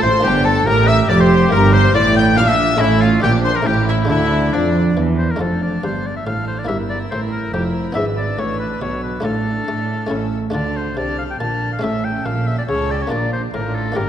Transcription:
Already playing: A3 C4 F4
0.02 A1 A2 A4 C5 C6
0.15 F4
0.19 A#3 D4 G4
0.24 G1 G2 D4 G4 G5
0.45 A4 A5
0.66 A1 A2 G4 A#4 A#5
0.87 E5 E6
1.09 F1 F2 D5 D6
1.19 C5 C6
1.49 G1 G2 A#3 E4 G4 A#4 A#5
1.53 G2
1.73 C5 C6
1.95 A1 A2 E4 D5 D6
2.16 G5 G6
2.37 A#1 A#2 D4 F5 F6
2.48 E5 E6
2.77 A3 C#4 E4 E5
2.81 A1 A2 E4
3.01 F4 F5
3.20 A#1 A#2 D4 G4
3.24 G5
3.44 C5 C6
3.55 A#4 A#5
3.62 A3 C#4 E4 G4
3.66 A1 A2 G4 G5
3.87 E4 E5
4.05 A3 D4 F4
4.09 D2 D3 D4 E4 E5
4.53 F2 F3 D4 D5
4.97 E2 E3
5.18 C5
5.30 A#4
5.36 A3 D4 F4 A4
5.40 F1 F2 D4 A4 F6
5.62 D5
5.83 G1 G2 C5
6.06 D5
6.16 E5
6.26 A1 A2 D4 A4 F5 F6
6.47 C5
6.59 D5
6.65 G1 G2 A#3 E4 A#4 E5 E6
6.69 G2 E4
6.89 D5
7.11 A1 A2 C5
7.32 A#4
7.53 F1 F2 E4 G4 A#4 E6
7.92 G#1 G#2 B3 D4 E4 E5 E6
7.96 G#2 D4 B4
8.17 D5
8.39 A1 A2 C#5
8.60 B4
8.82 B1 B2 C#5
9.03 B4
9.20 A3 D4 F4 A4 F6
9.24 A1 A2 D4 A4
9.67 A2 A3
10.07 A1 A3 C#4 E4 A4 E6
10.11 A2 C#4
10.50 D2 D3 A3 D4 F4 A4 D5
10.54 D3 D4 F6
10.76 C5
10.97 C2 C3 D4 A4 D5 F6
11.19 F5
11.30 G5
11.40 A#1 A#2 D4 A4 A5 F6
11.72 F5
11.79 A1 A2 A3 C#4 A4
11.83 A2 A4 E5 E6
12.05 G5
12.25 A#1 A#2 F5
12.47 E5
12.58 D5
12.68 C#2 C#3 C#4 A4 C#5 E6
12.91 G4 D5
13.01 C#5
13.07 A#2 A#3 D4 F4 D5
13.11 A#1 A#2 D4 A#5
13.33 C5
13.54 A1 A2 D4 F4 A#4 A#5
13.75 A4
13.92 A#3 D4 G4
13.97 G1 G2 D4 G4 A#4 A#5

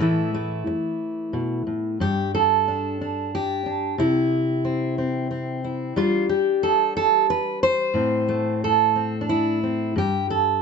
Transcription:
0.00 A2 E3 A3 E4
0.34 A3
0.67 muted steel-string acoustic guitar stroke
1.33 B2
1.67 A2
2.00 G2 G4
2.35 A4
2.68 D4
3.01 D4
3.35 G4
3.66 D4
3.98 C3 E4
4.65 C4
4.98 C4
5.31 C4
5.64 E4
5.96 G3 D4 F4
6.29 G4
6.63 A4
6.97 A4
7.30 B4
7.63 C5
7.94 A2 C4
8.29 A3
8.64 A4
8.96 C4
9.21 D4
9.29 E4
9.63 C4
9.96 G2 G4
10.30 A4

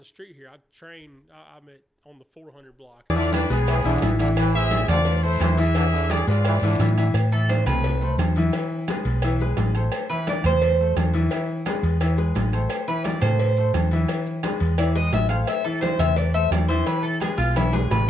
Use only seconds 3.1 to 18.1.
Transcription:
Already playing: E2
3.15 D3 E3 E4 F4 D5 E5
3.33 D4 B4, cowbell, high conga, low timbale, low agogo, short guiro, maracas
3.50 B1 G#3 B3 G#4 B4, cowbell, high conga, short guiro, maracas
3.67 E3, cowbell, high conga, low agogo, long guiro, maracas
3.84 B1 D3 E3 E4 E5, high conga, maracas
4.02 A1 E3 E4 E5, cowbell, high conga, low timbale, low agogo, short guiro, maracas
4.19 D3 E3 E4 E5, high conga, low agogo, short guiro, maracas
4.37 E3, cowbell, high conga, low agogo, long guiro, maracas
4.54 A3 E4 G#4 C5 E5, high conga
4.71 cowbell, high conga, low timbale, low agogo, short guiro, maracas
4.88 E2 D3 A3 F4 A4 C5 D5, cowbell, high conga, low conga, low agogo, short guiro, maracas
5.05 cowbell, high conga, long guiro, maracas
5.23 A3 E4 A4 C5, high conga, maracas
5.39 E2 E3, cowbell, high conga, low timbale, low agogo, short guiro, maracas
5.57 E3 E4 G#4 E5, cowbell, short guiro, maracas
5.75 D3 E3 E4 E5, cowbell, low agogo, long guiro, maracas
5.92 D3 E3 E4 E5
6.10 G#4 D5, cowbell, high conga, low timbale, low agogo, short guiro, maracas
6.27 G#2 G#3 F4 G#4 B4 D5, cowbell, high conga, short guiro, maracas
6.45 E3, cowbell, high conga, low agogo, long guiro, maracas
6.62 G#2 D3 E3 E4 E5, high conga, maracas
6.79 A2 E3 E4 E5, cowbell, high conga, low timbale, low agogo, short guiro, maracas
6.97 D3 E3 E4 E5, high conga, low agogo, short guiro, maracas
7.14 A2, cowbell, high conga, low agogo, maracas
7.32 E3 E4 A4 E5, high conga, maracas
7.49 C5, cowbell, high conga, low timbale, low agogo, maracas
7.66 C2 A3 C4 A4 B4, cowbell, high conga, low conga, low agogo, maracas
7.84 cowbell, high conga, low conga, maracas
8.01 A3 A4 C5, high conga, maracas
8.18 E2, cowbell, high conga, low timbale, low agogo, maracas
8.36 E3 E4 E5, cowbell, high conga, maracas
8.53 E3 E4 E5, cowbell, high conga, low agogo, maracas
8.71 high conga
8.88 G#3 G#4 B4, cowbell, high conga, low timbale, low agogo, maracas
9.05 B1, cowbell, high conga, maracas
9.22 E3 E4 E5, cowbell, high conga, low agogo, maracas
9.40 G#3 G#4 B4, high conga, maracas
9.57 A1, cowbell, high conga, low timbale, low agogo, maracas
9.75 A3 A4 C5, high conga, low agogo, maracas
9.92 cowbell, high conga, low agogo, maracas
10.10 E3 E4 B4 E5, high conga
10.27 D5, cowbell, high conga, low timbale, low agogo, maracas
10.44 E2 A3 A4 C5, cowbell, high conga, low conga, low agogo, maracas
10.62 cowbell, high conga, maracas
10.80 A3 A4 C5, high conga
10.96 E2, cowbell, high conga, low timbale, low agogo, maracas
11.14 E3 E4 E5, cowbell, high conga, maracas
11.31 E3 E4 E5, cowbell, low agogo, maracas
11.49 high conga
11.66 G#3 G#4 B4, cowbell, high conga, low timbale, low agogo, maracas
11.83 E2, cowbell, high conga, maracas
12.00 E3 E4 E5, cowbell, high conga, low agogo, maracas
12.18 G#3 G#4 B4, high conga, maracas
12.35 A1, cowbell, high conga, low timbale, low agogo, maracas
12.52 A3 A4 C5, high conga, low agogo, maracas
12.70 cowbell, high conga, low agogo, maracas
12.88 E3 E4 B4 E5, high conga, maracas
13.04 D5, cowbell, high conga, low timbale, low agogo, maracas
13.21 A2 A3 A4 C5, cowbell, high conga, low conga, low agogo, maracas
13.39 cowbell, high conga, maracas
13.57 A3 A4 C5, high conga, maracas
13.74 E2, cowbell, high conga, low timbale, low agogo, maracas
13.91 E3 E4 E5, cowbell, high conga, maracas
14.08 E3 E4 E5, cowbell, high conga, low agogo, maracas
14.26 high conga, maracas
14.43 G#3 G#4 B4, cowbell, high conga, low timbale, low agogo, maracas
14.60 E2, cowbell, high conga, maracas
14.78 E3 E4 D5 E5, cowbell, high conga, low agogo, maracas
14.95 G#3 G#4 B4 D#5, high conga
15.12 A1 E5, cowbell, high conga, low timbale, low agogo, maracas
15.29 A3 A4 C5 F5, high conga, low agogo, maracas
15.47 E5, cowbell, high conga, low agogo, maracas
15.65 E3 E4 A4 E5, high conga
15.81 C5, cowbell, high conga, low timbale, low agogo, maracas
15.99 E2 A3 A4 C5 E5, cowbell, high conga, low conga, low agogo, maracas
16.16 D5, cowbell, high conga, maracas
16.34 A3 A4 C5 E5, high conga, maracas
16.51 E2 D5, cowbell, high conga, low timbale, low agogo, maracas
16.68 E3 E4 C5 E5, cowbell, high conga, maracas
16.86 E3 E4 B4 E5, cowbell, high conga, low agogo, maracas
17.03 A4, high conga, maracas
17.20 G#3 G#4 B4, cowbell, high conga, low timbale, low agogo, maracas
17.38 B1 F4, cowbell, high conga, maracas
17.56 E3 E4 E5, cowbell, high conga, low agogo, maracas
17.73 G#3 G#4 B4, high conga, maracas
17.90 A1 B4, cowbell, low conga, low timbale, low agogo, maracas

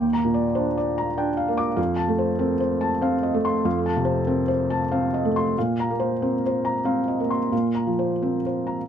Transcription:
Already playing: D#2 A#3 G5
0.13 A#5
0.25 A#2
0.34 D5
0.55 D4 C5
0.78 D5
0.98 A#5
1.18 D4 G5
1.37 F5
1.48 A#3
1.57 D6
1.77 F2 F5
1.96 A5
2.08 A3
2.18 C5
2.39 C4 A#4
2.60 C5
2.81 A5
3.02 C4 F5
3.23 D#5
3.34 A3
3.45 C6
3.65 F2 F5
3.86 A5
3.97 C3
4.05 C5
4.27 C4 A#4
4.48 C5
4.70 A5
4.92 C4 F5
5.14 D#5
5.25 A3
5.36 C6
5.58 A#2 F5
5.80 A#5
5.91 A#3
6.00 C5
6.22 C4 A#4
6.46 C5
6.65 A#5
6.85 C4 F5
7.08 D#5
7.20 A#3
7.30 C6
7.52 A#2 F5
7.75 A#5
7.87 F3
7.99 C5
8.22 C4 A#4
8.46 C5
8.67 A#5

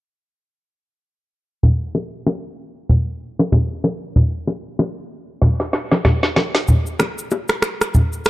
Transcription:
1.63 low conga
1.95 high bongo, low bongo
2.27 high bongo, low bongo
2.89 low conga
3.39 low bongo
3.52 high bongo, low conga
3.84 low bongo
4.16 low conga
4.47 high bongo, low bongo
4.79 high bongo, low bongo
5.42 snare, low conga
5.60 snare
5.73 snare
5.92 snare, low bongo
6.05 snare, high bongo, low conga
6.23 snare
6.36 snare, low bongo
6.55 snare
6.68 low conga, shaker
6.86 shaker
7.00 finger snap, cross-stick, high bongo, low bongo, shaker
7.18 shaker
7.31 high bongo, shaker
7.48 finger snap, cross-stick, shaker
7.62 finger snap, cross-stick, shaker
7.81 finger snap, cross-stick, shaker
7.94 low conga, shaker
8.13 shaker
8.25 finger snap, cross-stick, shaker

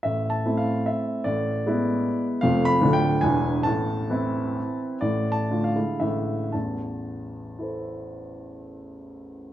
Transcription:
0.03 A1 A2 E5
0.30 A5
0.45 A3 C4 E4
0.57 F5
0.86 E5
1.24 A1 A2 D5
1.66 G#3 B3 E4
2.41 F1 F2 A3 C4 F4 F5
2.65 B5
2.81 D1 D2 A3 D4 F4
2.93 G5
3.21 E1 E2 E3 D4 E4 G#5
3.63 A1 A2 A5
4.10 E3 C4 E4
5.01 A1 A2 D5
5.32 A5
5.50 D3 A3 F4
5.64 F5
5.76 D3 G#3 E4
6.00 A1 A2 E5
6.52 A1 E2 A5
7.59 E4 A4 C5

